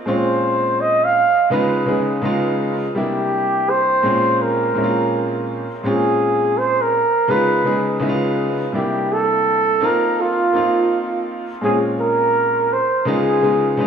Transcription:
0.05 1.18 A#2 medium
0.05 1.18 G#3 medium
0.05 1.19 C4 medium
0.05 1.19 C#4 medium
0.05 1.20 F4 medium
0.05 0.82 C5 medium
0.81 1.06 D#5 medium
1.04 1.51 F5 loud
1.50 1.82 C#3 medium
1.50 1.82 G#3 medium
1.50 1.83 B3 medium
1.50 1.83 D#4 medium
1.50 1.83 F4 medium
1.50 2.20 B4 medium
1.86 2.20 C#3 medium
1.86 2.21 G#3 medium
1.86 2.22 B3 medium
1.86 2.23 D#4 medium
1.86 2.24 G#4 medium
2.22 2.85 C#3 medium
2.22 2.85 G#3 medium
2.22 2.86 B3 medium
2.22 2.86 D#4 medium
2.22 2.87 F4 medium
2.94 4.04 C3 medium
2.94 4.04 G3 medium
2.94 4.04 A#3 medium
2.94 4.05 D4 medium
2.94 4.05 E4 medium
2.94 3.71 G4 medium
3.70 4.43 C5 loud
4.03 4.66 A#2 medium
4.03 4.66 G#3 medium
4.03 4.66 C4 medium
4.03 4.67 C#4 medium
4.03 4.67 F4 medium
4.42 5.50 A#4 medium
4.74 5.62 A#2 medium
4.74 5.63 G#3 medium
4.74 5.63 C4 medium
4.74 5.63 C#4 medium
4.74 4.86 E4 medium
4.84 5.67 F4 medium
5.83 6.96 A#2 medium
5.83 6.96 G#3 medium
5.83 6.97 C4 medium
5.83 6.97 C#4 medium
5.83 6.98 F4 medium
5.83 6.59 G#4 medium
6.58 6.83 C5 loud
6.82 7.32 A#4 loud
7.28 7.60 C#3 medium
7.28 7.60 G#3 medium
7.28 7.61 B3 medium
7.28 7.61 D#4 medium
7.28 7.61 F4 medium
7.28 8.02 B4 medium
7.64 7.98 C#3 medium
7.64 7.99 G#3 medium
7.64 8.00 B3 medium
7.64 8.00 D#4 medium
7.64 8.03 G#4 medium
7.99 8.63 C#3 medium
7.99 8.63 G#3 medium
7.99 8.64 B3 medium
7.99 8.64 D#4 medium
7.99 8.11 E4 medium
8.09 8.68 F4 medium
8.72 9.82 C3 medium
8.72 9.82 G3 medium
8.72 9.79 A#3 medium
8.72 9.83 D4 medium
8.72 9.83 E4 medium
8.72 9.14 G4 medium
9.13 9.87 A4 loud
9.80 10.44 A#3 medium
9.80 10.44 C4 medium
9.80 10.45 D#4 medium
9.80 10.45 F4 medium
9.85 10.23 A#4 loud
10.21 11.28 F4 medium
10.53 11.41 A#3 medium
10.53 11.41 C4 medium
10.53 11.42 D#4 medium
10.53 11.42 F4 medium
11.61 12.74 A#2 medium
11.61 12.75 G#3 medium
11.61 12.75 C4 medium
11.61 12.76 C#4 medium
11.61 12.76 F4 medium
11.61 11.80 G#4 medium
12.00 12.74 A#4 loud
12.73 13.08 C5 medium
13.05 13.38 C#3 medium
13.05 13.38 G#3 medium
13.05 13.39 B3 medium
13.05 13.39 D#4 medium
13.05 13.39 F4 medium
13.05 13.87 G#4 medium
13.41 13.76 C#3 medium
13.41 13.76 G#3 medium
13.41 13.77 B3 medium
13.41 13.78 D#4 medium
13.41 13.79 F4 medium
13.77 13.87 C#3 medium
13.77 13.87 G#3 medium
13.77 13.87 B3 medium
13.77 13.87 D#4 medium
13.77 13.87 F4 medium

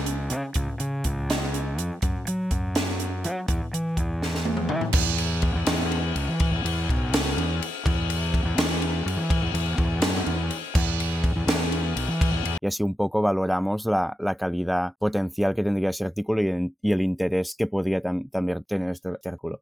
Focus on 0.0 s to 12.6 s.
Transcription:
0.00 0.32 C#2 medium
0.06 closed hi-hat medium
0.30 0.42 C#3 medium
0.30 closed hi-hat medium
0.54 0.67 C#2 medium
0.54 kick loud
0.54 closed hi-hat medium
0.80 1.02 C#3 medium
0.80 closed hi-hat medium
1.04 1.79 C#2 medium
1.04 kick medium
1.04 closed hi-hat medium
1.30 snare loud
1.30 closed hi-hat medium
1.54 closed hi-hat medium
1.78 1.89 F2 medium
1.78 closed hi-hat medium
2.02 2.13 F#2 medium
2.02 kick loud
2.02 closed hi-hat medium
2.27 2.49 F#3 medium
2.27 closed hi-hat medium
2.51 3.26 F#2 medium
2.51 kick medium
2.51 closed hi-hat medium
2.75 snare loud
2.75 closed hi-hat medium
3.00 closed hi-hat medium
3.24 3.35 F#3 medium
3.24 closed hi-hat medium
3.48 3.59 E2 medium
3.48 kick medium
3.48 closed hi-hat medium
3.73 3.95 E3 medium
3.73 closed hi-hat medium
3.97 4.71 E2 medium
3.97 kick medium
3.97 closed hi-hat medium
4.22 snare medium
4.35 snare soft
4.45 high tom medium
4.57 mid tom medium
4.69 4.80 E3 medium
4.69 mid tom medium
4.81 floor tom medium
4.93 5.51 E2 medium
4.93 kick loud
4.93 crash loud
5.18 ride medium
5.42 kick medium
5.42 ride medium
5.55 5.66 E2 medium
5.66 6.12 E2 loud
5.66 snare loud
5.66 ride loud
5.92 ride medium
6.15 6.26 C#2 loud
6.15 ride medium
6.28 6.50 E3 medium
6.40 kick loud
6.40 ride loud
6.52 6.63 E2 medium
6.64 6.86 E2 loud
6.64 ride medium
6.89 7.13 B1 medium
6.89 kick medium
6.89 ride medium
7.13 7.35 C#2 loud
7.13 snare loud
7.13 ride loud
7.37 7.59 E2 medium
7.37 ride medium
7.62 ride medium
7.86 8.42 E2 loud
7.86 kick loud
7.86 ride loud
8.10 ride medium
8.34 kick medium
8.34 ride medium
8.45 8.56 E2 medium
8.58 9.02 E2 loud
8.58 snare loud
8.58 ride loud
8.82 ride medium
9.06 9.16 F#2 medium
9.06 ride medium
9.17 9.40 E3 medium
9.30 kick loud
9.30 ride loud
9.42 9.53 E2 medium
9.54 9.76 E2 loud
9.54 ride medium
9.78 10.02 E2 medium
9.78 kick medium
9.78 ride medium
10.02 10.25 F#2 loud
10.02 snare loud
10.02 ride loud
10.26 10.49 E2 medium
10.26 ride medium
10.51 ride medium
10.75 11.32 E2 loud
10.75 kick loud
10.75 crash loud
11.00 ride medium
11.24 kick medium
11.24 ride medium
11.36 11.47 E2 medium
11.47 11.92 E2 loud
11.47 snare loud
11.47 ride loud
11.72 ride medium
11.96 12.07 B1 loud
11.96 ride medium
12.08 12.31 E3 medium
12.21 kick loud
12.21 ride loud
12.31 12.43 E2 medium
12.45 12.58 E2 medium
12.45 ride medium

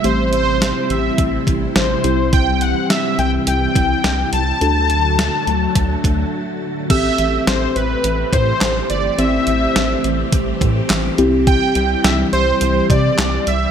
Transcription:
0.00 4.57 C3 medium
0.00 4.57 G3 medium
0.00 4.57 E4 medium
0.04 0.72 A1 loud
0.04 2.00 A3 medium
0.04 2.00 C4 medium
0.04 2.02 C4 medium
0.04 2.00 G4 medium
0.04 0.32 C5 medium
0.04 closed hi-hat medium
0.33 0.92 C5 loud
0.33 closed hi-hat medium
0.62 snare loud
0.62 closed hi-hat medium
0.90 1.10 A1 loud
0.90 1.43 E5 medium
0.90 closed hi-hat medium
1.18 1.38 A1 loud
1.18 kick medium
1.18 closed hi-hat medium
1.47 1.67 A1 loud
1.47 kick medium
1.47 closed hi-hat medium
1.76 1.96 A1 loud
1.76 2.35 C5 medium
1.76 snare loud
1.76 closed hi-hat medium
2.04 2.74 C2 loud
2.04 4.59 E3 medium
2.04 4.29 C4 medium
2.04 4.29 E4 medium
2.04 4.29 G4 medium
2.04 closed hi-hat medium
2.33 2.62 G5 loud
2.33 kick loud
2.33 closed hi-hat medium
2.61 2.88 F#5 medium
2.61 closed hi-hat medium
2.90 3.20 E5 medium
2.90 snare loud
2.90 closed hi-hat medium
3.19 3.39 C2 loud
3.19 3.31 G5 loud
3.19 closed hi-hat medium
3.47 3.67 C2 loud
3.47 4.29 G5 loud
3.47 closed hi-hat medium
3.75 3.96 C2 loud
3.75 kick medium
3.75 closed hi-hat medium
4.04 4.24 C2 loud
4.04 snare loud
4.04 closed hi-hat medium
4.33 4.53 C2 loud
4.33 6.29 A5 loud
4.33 closed hi-hat medium
4.61 5.29 D2 loud
4.61 6.88 D3 medium
4.61 6.88 F#3 medium
4.61 6.88 A3 medium
4.61 6.86 D4 medium
4.61 6.86 F#4 medium
4.61 6.88 F#4 medium
4.61 6.86 A4 medium
4.61 closed hi-hat medium
4.90 closed hi-hat medium
5.19 snare loud
5.19 closed hi-hat medium
5.47 5.67 D2 medium
5.47 closed hi-hat medium
5.75 5.96 D2 medium
5.75 kick medium
5.75 closed hi-hat medium
6.04 6.24 D2 loud
6.04 kick medium
6.04 closed hi-hat medium
6.90 7.10 A1 loud
6.90 13.71 E3 medium
6.90 11.15 A3 medium
6.90 9.15 C4 medium
6.90 13.71 C4 medium
6.90 13.71 G4 medium
6.90 9.15 G4 medium
6.90 9.15 A4 medium
6.90 7.43 E5 loud
6.90 kick loud
6.90 closed hi-hat medium
6.90 crash loud
7.18 7.39 A1 loud
7.18 closed hi-hat medium
7.47 7.67 A1 loud
7.47 7.76 C5 loud
7.47 snare loud
7.47 closed hi-hat medium
7.75 7.96 A1 loud
7.75 8.34 B4 loud
7.75 closed hi-hat medium
8.04 8.24 A1 loud
8.04 closed hi-hat medium
8.33 8.53 A2 loud
8.33 8.86 C5 loud
8.33 kick medium
8.33 closed hi-hat medium
8.61 8.81 A1 loud
8.61 snare loud
8.61 clap medium
8.61 closed hi-hat medium
8.90 9.10 G1 medium
8.90 9.19 D5 loud
8.90 closed hi-hat medium
9.18 9.39 A1 loud
9.18 11.14 C4 medium
9.18 11.14 G4 medium
9.18 11.14 C5 medium
9.18 10.29 E5 loud
9.18 closed hi-hat medium
9.47 9.67 A1 loud
9.47 closed hi-hat medium
9.76 9.96 A1 loud
9.76 snare loud
9.76 closed hi-hat medium
10.04 10.24 A1 loud
10.04 closed hi-hat medium
10.32 10.53 A1 loud
10.32 kick medium
10.32 closed hi-hat medium
10.61 10.81 A2 loud
10.61 kick medium
10.61 closed hi-hat medium
10.90 11.10 A1 loud
10.90 snare loud
10.90 clap medium
10.90 closed hi-hat medium
11.18 11.59 C2 loud
11.18 13.71 G3 medium
11.18 13.43 C4 medium
11.18 13.43 E4 medium
11.18 13.43 G4 medium
11.18 closed hi-hat medium
11.47 12.06 G5 loud
11.47 kick loud
11.47 closed hi-hat medium
11.75 11.96 C2 loud
11.75 closed hi-hat medium
12.04 12.24 C2 loud
12.04 12.17 E5 loud
12.04 snare loud
12.04 closed hi-hat medium
12.33 12.53 C2 loud
12.33 12.86 C5 loud
12.33 closed hi-hat medium
12.61 12.81 C2 loud
12.61 closed hi-hat loud
12.90 13.10 C3 loud
12.90 13.49 D5 loud
12.90 kick medium
12.90 closed hi-hat medium
13.19 13.39 C2 loud
13.19 snare loud
13.19 clap medium
13.19 closed hi-hat medium
13.47 13.67 C2 loud
13.47 13.71 E5 loud
13.47 closed hi-hat medium

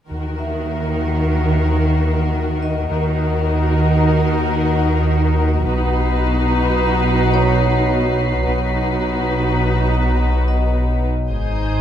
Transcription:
0.10 2.86 D#2 soft
0.10 2.87 D#2 medium
0.10 2.86 D#3 soft
0.10 2.87 D#3 soft
0.10 2.87 F#4 soft
0.10 2.86 A#4 soft
0.39 2.04 E5 soft
2.62 4.24 D#5 soft
2.89 5.63 D#2 soft
2.89 5.68 D#2 medium
2.89 5.63 D#3 soft
2.89 5.63 D#4 soft
2.89 5.63 F#4 soft
2.89 5.63 A#4 soft
5.64 8.42 B1 soft
5.64 8.46 B1 medium
5.64 8.42 B2 medium
5.64 8.42 D#4 medium
5.64 8.43 F#4 medium
5.64 8.42 B4 medium
5.64 9.23 B6 soft
5.64 9.23 C7 soft
7.34 9.00 C#5 soft
8.46 11.07 B1 soft
8.46 11.32 B1 medium
8.46 11.07 B2 soft
8.46 11.07 D#4 soft
8.46 11.07 F#4 soft
8.46 11.07 B4 soft
9.23 10.41 B6 soft
10.48 11.80 D#5 soft
11.30 11.80 G#1 medium
11.30 11.80 G#1 soft
11.30 11.80 G#2 soft
11.30 11.80 D#4 soft
11.30 11.80 G#4 soft
11.30 11.80 C5 soft
11.30 11.80 C6 soft
11.30 11.80 D#6 soft
11.30 11.80 G6 soft

